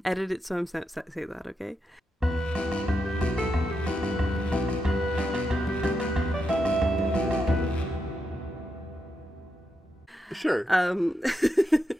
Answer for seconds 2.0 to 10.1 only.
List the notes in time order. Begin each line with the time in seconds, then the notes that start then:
2.22 E2 B4, bombo low, bombo rim, long guiro
2.55 B3 E4 G4, bombo rim, high conga, short guiro
2.72 G2, bombo rim, short guiro
2.88 G2 G4, bombo low, bombo rim, long guiro
3.05 G4
3.21 B1 B3 E4 F#4 G4, bombo low, bombo rim, high conga, short guiro
3.38 A4, bombo rim, short guiro
3.54 E2, bombo low, bombo rim, long guiro
3.71 G4
3.86 B3 E4 G4 B4, bombo rim, high conga, short guiro
4.03 G2, bombo rim, short guiro
4.19 G2, bombo low, bombo rim, long guiro
4.36 high conga
4.52 B1 B3 E4 G4, bombo rim, high conga, short guiro
4.69 bombo rim, short guiro
4.85 G2 B4, bombo low, bombo rim, high timbale, long guiro
5.18 B3 D4 G4, bombo rim, high conga, high timbale, short guiro
5.34 B2, bombo rim, high timbale, short guiro
5.50 B2 G4, bombo low, bombo rim, high timbale, long guiro
5.67 G4, high conga
5.83 D2 B3 D4 G4, bombo low, bombo rim, high conga, high timbale, short guiro
6.00 B4, bombo rim, high timbale, short guiro
6.16 E2, bombo low, bombo rim, high timbale, long guiro
6.34 D5
6.49 B3 E4 G4 E5, bombo rim, high conga, high timbale, short guiro
6.65 G2, bombo rim, short guiro
6.82 G2 E4, bombo low, bombo rim, high timbale, long guiro
6.98 high conga, low timbale
7.14 B1 B3 E4 F#4 G4, bombo rim, high conga, short guiro
7.31 G4, bombo rim, low timbale, short guiro
7.47 E2 B3 E4 G4 B4, bombo low, low conga, low timbale, long guiro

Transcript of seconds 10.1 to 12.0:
Sure. Um,